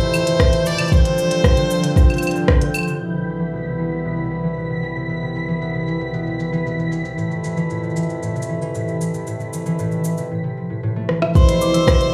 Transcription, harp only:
0.01 0.45 C3 medium
0.14 0.25 E3 medium
0.27 0.58 E3 loud
0.40 0.58 A2 medium
0.53 0.78 C3 medium
0.66 0.84 E3 medium
0.79 0.90 C3 medium
0.91 1.10 C3 medium
1.05 1.49 D3 medium
1.18 1.30 F3 medium
1.31 1.49 F3 loud
1.44 1.62 C3 medium
1.57 1.82 D3 medium
1.70 1.89 F3 medium
1.83 2.02 D3 medium
1.96 2.15 C3 medium
2.09 2.54 D3 medium
2.22 2.34 F3 medium
2.35 2.54 F3 loud
2.48 2.67 C3 medium
2.61 2.86 D3 medium
2.74 2.93 F3 loud
2.87 3.06 D3 medium
3.00 3.19 B2 medium
3.13 3.58 C3 medium
3.27 3.38 E3 medium
3.39 3.58 E3 medium
3.53 3.71 B2 medium
3.66 3.91 C3 medium
3.79 3.97 E3 medium
3.92 4.10 C3 medium
4.05 4.23 B2 medium
4.18 4.62 C3 medium
4.31 4.42 E3 medium
4.44 4.62 E3 medium
4.57 4.75 B2 medium
4.70 4.95 C3 medium
4.83 5.02 E3 medium
4.96 5.15 C3 medium
5.09 5.28 B2 medium
5.22 5.67 C3 medium
5.35 5.47 E3 medium
5.48 5.67 E3 medium
5.61 5.80 B2 medium
5.75 5.99 C3 medium
5.87 6.06 E3 medium
6.01 6.19 C3 medium
6.14 6.32 B2 medium
6.27 6.71 C3 medium
6.39 6.51 E3 medium
6.52 6.71 E3 medium
6.66 6.84 B2 medium
6.79 7.03 C3 medium
6.91 7.10 E3 medium
7.04 7.23 C3 medium
7.17 7.36 A2 medium
7.31 7.75 C3 medium
7.44 7.56 E3 medium
7.57 7.89 E3 medium
7.70 7.89 A2 medium
7.83 8.08 C3 medium
7.96 8.15 E3 medium
8.09 8.28 C3 medium
8.22 8.41 A2 medium
8.36 8.80 C3 medium
8.49 8.61 E3 medium
8.62 8.93 E3 medium
8.75 8.93 A2 medium
8.88 9.13 C3 medium
9.01 9.19 E3 medium
9.14 9.32 C3 medium
9.27 9.45 A2 medium
9.40 9.84 C3 medium
9.53 9.65 E3 medium
9.66 9.97 E3 medium
9.79 9.97 A2 medium
9.92 10.17 C3 medium
10.05 10.23 E3 medium
10.18 10.36 C3 medium
10.31 10.49 A2 medium
10.44 10.75 C3 medium
10.57 11.21 F3 medium
10.70 10.82 A2 medium
10.83 11.41 A2 medium
10.96 12.14 A3 medium
11.09 11.41 E3 medium
11.22 11.41 F3 medium
11.35 11.54 B2 medium
11.49 11.93 C3 medium
11.61 11.73 E3 medium
11.74 11.93 E3 medium
11.88 12.06 B2 medium
12.01 12.14 C3 medium

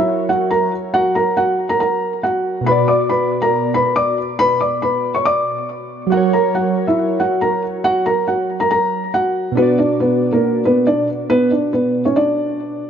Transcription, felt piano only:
0.00 0.27 E4 medium
0.00 0.27 E5 medium
0.29 0.50 F#4 medium
0.29 0.49 F#5 medium
0.51 0.71 A#4 medium
0.51 0.71 A#5 medium
0.94 1.14 F#4 medium
0.94 1.14 F#5 loud
1.15 1.36 A#4 medium
1.15 1.35 A#5 medium
1.37 1.68 F#4 medium
1.37 1.67 F#5 medium
1.69 1.79 A#4 medium
1.69 1.79 A#5 medium
1.80 2.21 A#4 medium
1.80 2.21 A#5 medium
2.23 2.64 F#4 medium
2.23 2.64 F#5 medium
2.66 2.87 B4 medium
2.66 2.87 B5 medium
2.88 3.09 D5 medium
2.88 3.08 D6 medium
3.09 3.40 B4 medium
3.09 3.40 B5 medium
3.42 3.73 A#4 medium
3.42 3.72 A#5 medium
3.74 3.95 B4 medium
3.74 3.94 B5 medium
3.96 4.16 D5 medium
3.96 4.16 D6 medium
4.39 4.60 B4 medium
4.39 4.59 B5 loud
4.61 4.81 D5 medium
4.61 4.81 D6 medium
4.82 5.13 B4 medium
4.82 5.13 B5 medium
5.15 5.25 C#5 medium
5.15 5.25 C#6 medium
5.25 6.08 D5 medium
5.25 6.08 D6 medium
6.12 6.32 F#4 medium
6.12 6.32 F#5 medium
6.33 6.54 A#4 medium
6.33 6.53 A#5 medium
6.55 6.86 F#4 medium
6.55 6.85 F#5 medium
6.87 7.18 E4 medium
6.87 7.18 E5 medium
7.20 7.40 F#4 medium
7.20 7.40 F#5 medium
7.41 7.62 A#4 medium
7.41 7.61 A#5 medium
7.84 8.05 F#4 medium
7.84 8.04 F#5 loud
8.06 8.27 A#4 medium
8.06 8.26 A#5 medium
8.28 8.58 F#4 medium
8.28 8.58 F#5 medium
8.60 8.70 A#4 medium
8.60 8.69 A#5 medium
8.71 9.12 A#4 medium
8.71 9.11 A#5 medium
9.14 9.55 F#4 medium
9.14 9.55 F#5 medium
9.57 9.78 B3 medium
9.57 9.77 B4 medium
9.79 9.99 D4 medium
9.79 9.99 D5 medium
10.00 10.31 B3 medium
10.00 10.31 B4 medium
10.33 10.63 A#3 medium
10.33 10.63 A#4 medium
10.65 10.86 B3 medium
10.65 10.85 B4 medium
10.87 11.07 D4 medium
10.87 11.07 D5 medium
11.30 11.50 B3 medium
11.30 11.50 B4 loud
11.51 11.72 D4 medium
11.51 11.71 D5 medium
11.73 12.04 B3 medium
11.73 12.03 B4 medium
12.05 12.16 C#4 medium
12.05 12.15 C#5 medium
12.16 12.90 D4 medium
12.16 12.90 D5 medium

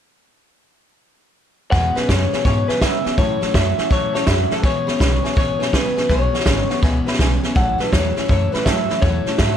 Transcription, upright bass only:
1.73 1.95 E2 medium
1.97 muted upright bass stroke medium
2.09 2.32 F#2 medium
2.33 muted upright bass stroke medium
2.45 2.68 G#2 medium
2.69 muted upright bass stroke medium
2.82 3.04 C#3 medium
3.06 muted upright bass stroke medium
3.18 3.41 A2 medium
3.43 muted upright bass stroke medium
3.54 3.77 F#2 medium
3.79 muted upright bass stroke medium
4.15 muted upright bass stroke soft
4.28 4.50 F#2 medium
4.51 muted upright bass stroke medium
4.88 muted upright bass stroke soft
5.01 5.23 B1 medium
5.37 5.59 G#1 medium
5.61 muted upright bass stroke soft
5.74 5.95 A1 medium
5.97 muted upright bass stroke soft
6.09 6.33 B1 medium
6.46 6.69 G#1 medium
6.70 muted upright bass stroke medium
6.83 7.06 C#2 medium
7.06 muted upright bass stroke medium
7.19 7.42 B1 medium
7.44 muted upright bass stroke medium
7.56 7.79 A1 medium
7.80 muted upright bass stroke medium
7.93 8.16 E2 medium
8.18 muted upright bass stroke medium
8.29 8.52 F#2 medium
8.54 muted upright bass stroke medium
8.66 8.89 A2 medium
8.90 muted upright bass stroke medium
9.03 9.25 E2 medium
9.26 muted upright bass stroke medium
9.39 9.56 G#2 medium

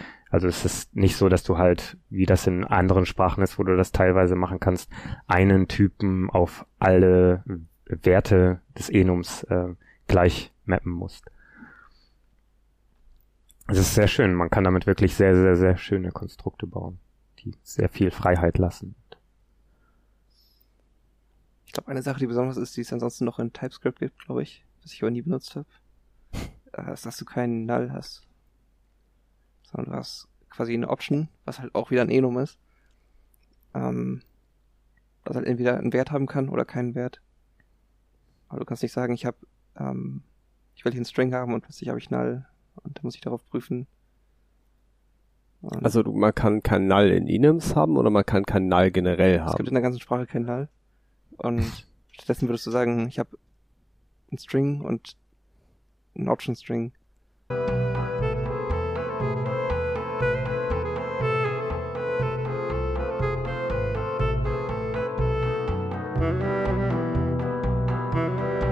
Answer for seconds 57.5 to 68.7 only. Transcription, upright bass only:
57.68 57.98 B1 loud
58.18 58.49 A1 medium
58.70 59.00 E2 medium
59.20 59.50 A1 medium
59.70 60.00 E2 medium
60.20 60.51 A1 medium
60.70 61.00 E2 loud
61.20 61.50 A1 medium
61.70 62.00 E2 medium
62.20 62.50 F1 medium
62.70 63.00 C2 medium
63.19 63.49 F1 medium
63.70 64.00 G#1 loud
64.20 64.49 A1 medium
64.69 64.98 A1 medium
65.18 65.48 B1 medium
65.68 65.98 F#2 loud
66.18 66.47 E2 medium
66.66 66.95 B1 loud
67.15 67.45 E2 medium
67.63 67.93 B1 loud
68.12 68.42 E2 loud
68.61 68.71 B1 loud

